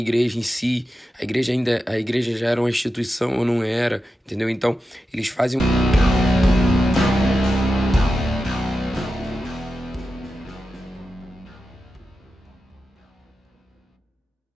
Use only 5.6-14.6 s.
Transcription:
5.60 5.89 B0 loud
5.60 5.92 B1 loud
5.94 6.89 B0 medium
5.94 6.92 B1 medium
5.94 kick loud
5.94 open hi-hat medium
6.43 kick medium
6.43 open hi-hat medium
6.94 7.89 C1 medium
6.94 7.92 C2 loud
6.94 snare loud
6.94 open hi-hat medium
7.44 open hi-hat medium
7.94 8.40 D1 medium
7.94 8.42 D2 medium
7.94 kick loud
7.94 open hi-hat medium
8.43 8.90 B0 medium
8.43 8.92 B1 loud
8.43 open hi-hat medium
8.93 9.40 D1 medium
8.93 9.42 D2 medium
8.93 snare loud
8.93 open hi-hat medium
9.22 snare soft
9.43 10.40 E1 medium
9.43 10.42 E2 loud
9.43 open hi-hat medium
9.94 kick loud
9.94 snare medium
10.23 snare medium
10.44 11.40 F#1 medium
10.44 11.43 F#2 medium
10.44 snare medium
10.73 snare medium
10.95 high tom medium
11.21 high tom medium
11.45 12.91 C1 medium
11.45 12.93 C2 medium
11.45 high tom medium
11.70 mid tom medium
11.95 kick loud
11.95 mid tom medium
12.20 mid tom medium
12.45 mid tom medium
12.70 mid tom medium
12.95 13.91 B0 medium
12.95 13.94 B1 loud
12.95 mid tom medium
13.20 floor tom medium
13.45 floor tom loud
13.70 floor tom medium

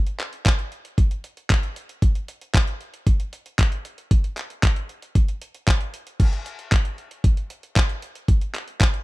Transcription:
0.07 closed hi-hat soft
0.20 clap medium
0.20 closed hi-hat medium
0.33 closed hi-hat soft
0.46 kick loud
0.46 clap loud
0.46 closed hi-hat medium
0.59 closed hi-hat soft
0.72 closed hi-hat soft
0.85 closed hi-hat soft
0.98 kick loud
0.98 closed hi-hat medium
1.11 closed hi-hat soft
1.24 closed hi-hat medium
1.37 closed hi-hat soft
1.50 kick loud
1.50 clap loud
1.50 closed hi-hat medium
1.63 closed hi-hat soft
1.76 closed hi-hat medium
1.89 closed hi-hat soft
2.02 kick loud
2.02 closed hi-hat loud
2.15 closed hi-hat soft
2.28 closed hi-hat medium
2.41 closed hi-hat soft
2.54 kick loud
2.54 clap loud
2.54 closed hi-hat loud
2.68 closed hi-hat soft
2.81 closed hi-hat soft
2.94 closed hi-hat soft
3.07 kick loud
3.07 closed hi-hat medium
3.20 closed hi-hat soft
3.33 closed hi-hat medium
3.46 closed hi-hat soft
3.59 kick medium
3.59 clap loud
3.59 closed hi-hat loud
3.72 closed hi-hat soft
3.85 closed hi-hat medium
3.98 closed hi-hat soft
4.11 kick loud
4.11 closed hi-hat loud
4.24 closed hi-hat soft
4.37 clap medium
4.37 closed hi-hat medium
4.50 closed hi-hat soft
4.63 kick loud
4.63 clap loud
4.63 closed hi-hat medium
4.76 closed hi-hat soft
4.89 closed hi-hat soft
5.02 closed hi-hat soft
5.15 kick loud
5.15 closed hi-hat loud
5.28 closed hi-hat soft
5.42 closed hi-hat medium
5.55 closed hi-hat soft
5.68 kick loud
5.68 clap loud
5.68 closed hi-hat loud
5.81 closed hi-hat soft
5.94 closed hi-hat medium
6.07 closed hi-hat soft
6.20 kick loud
6.20 closed hi-hat loud
6.20 crash medium
6.33 closed hi-hat soft
6.46 closed hi-hat medium
6.59 closed hi-hat soft
6.72 kick loud
6.72 clap loud
6.72 closed hi-hat loud
6.85 closed hi-hat soft
6.98 closed hi-hat soft
7.11 closed hi-hat soft
7.24 kick loud
7.24 closed hi-hat medium
7.37 closed hi-hat soft
7.50 closed hi-hat medium
7.63 closed hi-hat soft
7.76 kick loud
7.76 clap loud
7.76 closed hi-hat loud
7.89 closed hi-hat soft
8.02 closed hi-hat medium
8.15 closed hi-hat soft
8.28 kick loud
8.28 closed hi-hat medium
8.41 closed hi-hat soft
8.55 clap medium
8.55 closed hi-hat medium
8.68 closed hi-hat soft
8.81 kick loud
8.81 clap loud
8.81 closed hi-hat loud
8.94 closed hi-hat soft

